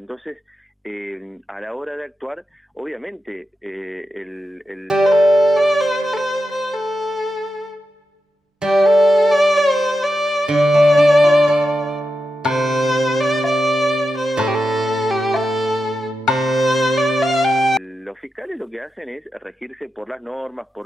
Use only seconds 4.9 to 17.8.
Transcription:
Already playing: D3
4.90 G3 G4
5.06 C5
5.12 A4
5.57 D5
5.81 C5
6.04 C5
6.13 A4 C5
6.51 C5
6.73 A4
8.62 G3 G4
8.86 A4
9.32 D5
9.57 C5
10.03 D5
10.48 D3 D5
10.74 A3
10.97 D4
11.24 F4
11.48 A4
12.45 C3 C5, high woodblock
13.20 D5
13.44 D5, low woodblock
14.17 C5
14.37 A2 A4, high woodblock
14.47 G4
14.54 A4
15.11 G4
15.34 A4, low woodblock
16.28 C3 C5, high woodblock
16.97 D5
17.22 F5, low woodblock
17.44 G5

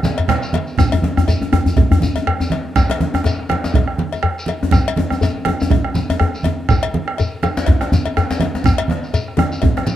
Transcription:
0.03 bombo rim, djembe slap, high conga, shekere
0.18 cowbell, high conga, djembe tone, djembe bass
0.28 bombo rim, djembe slap, low conga, shekere
0.42 djembe slap, high conga, shekere
0.53 cowbell, djembe slap, high conga
0.67 shekere
0.78 bombo rim, bombo low, djembe slap, low conga, djembe bass, shekere
0.92 cowbell, djembe tone, djembe bass
1.02 djembe slap, high conga, djembe tone
1.17 bombo rim, djembe bass, shekere
1.28 cowbell, djembe bass, shekere
1.42 bombo rim, djembe slap, djembe tone
1.52 bombo rim, djembe slap, high conga, djembe tone, djembe bass
1.66 high conga, djembe bass, shekere
1.76 bombo low, cowbell, djembe tone, low conga, djembe bass
1.91 bombo rim, djembe bass
2.01 djembe slap, high conga, djembe bass, shekere
2.16 cowbell, djembe tone, shekere
2.25 bombo rim, high conga, djembe bass
2.40 djembe tone, shekere
2.50 cowbell, djembe slap, high conga
2.65 high conga
2.76 bombo rim, bombo low, djembe slap, low conga, djembe bass, shekere
2.90 cowbell, djembe slap, djembe tone
3.00 djembe slap, high conga, djembe tone
3.14 bombo rim, djembe tone, shekere
3.24 cowbell, djembe slap, djembe bass, shekere
3.40 bombo rim, djembe slap
3.49 bombo rim, djembe slap, high conga
3.52 djembe slap, djembe tone
3.63 djembe slap, high conga, shekere
3.74 bombo low, cowbell, djembe tone, low conga, djembe bass
3.88 bombo rim
3.98 djembe slap, high conga
4.12 cowbell, djembe tone, shekere
4.23 bombo rim, high conga, djembe bass
4.39 shekere
4.46 cowbell, djembe slap, high conga
4.61 djembe slap, high conga, djembe tone
4.71 bombo rim, bombo low, djembe slap, djembe tone, low conga, djembe bass, shekere
4.86 cowbell, djembe tone
4.96 djembe slap, high conga, djembe tone
5.10 bombo rim, djembe tone, shekere
5.21 cowbell, djembe tone, djembe bass, shekere
5.35 bombo rim, djembe slap
5.45 bombo rim, djembe slap, high conga, djembe tone
5.48 djembe tone
5.59 high conga, djembe tone, shekere
5.70 bombo low, cowbell, djembe tone, low conga, djembe bass
5.84 bombo rim
5.95 djembe slap, high conga, djembe tone, shekere
6.10 cowbell, djembe tone, shekere
6.19 bombo rim, high conga, djembe tone, djembe bass
6.35 shekere
6.43 cowbell, djembe slap, high conga, djembe tone
6.58 djembe slap, high conga
6.69 bombo rim, bombo low, high conga, low conga, djembe bass, shekere
6.83 cowbell, djembe slap, high conga
6.94 djembe slap, high conga
7.08 bombo rim, djembe slap
7.18 bombo rim, cowbell, djembe bass, shekere
7.32 djembe slap
7.43 bombo rim, djembe slap, high conga, djembe tone, shekere
7.57 djembe slap, shekere
7.66 bombo low, cowbell, djembe slap, djembe tone, low conga, djembe bass
7.81 bombo rim, djembe slap, high conga
7.92 djembe slap, high conga, djembe bass, shekere
8.05 bombo rim, cowbell, djembe tone
8.17 bombo rim, djembe slap, djembe bass, shekere
8.31 djembe slap, high conga, shekere
8.40 bombo rim, cowbell, djembe slap, high conga, djembe tone
8.55 djembe slap, shekere
8.64 bombo rim, bombo low, djembe slap, low conga, djembe bass, shekere
8.78 cowbell, djembe tone
8.88 djembe slap, high conga
9.04 shekere
9.14 cowbell, djembe bass, shekere
9.27 bombo rim, djembe slap
9.37 bombo rim, djembe slap, djembe tone, high conga
9.51 high conga, shekere
9.62 bombo low, cowbell, djembe tone, low conga, djembe bass
9.77 bombo rim, djembe slap
9.87 djembe slap, high conga, shekere

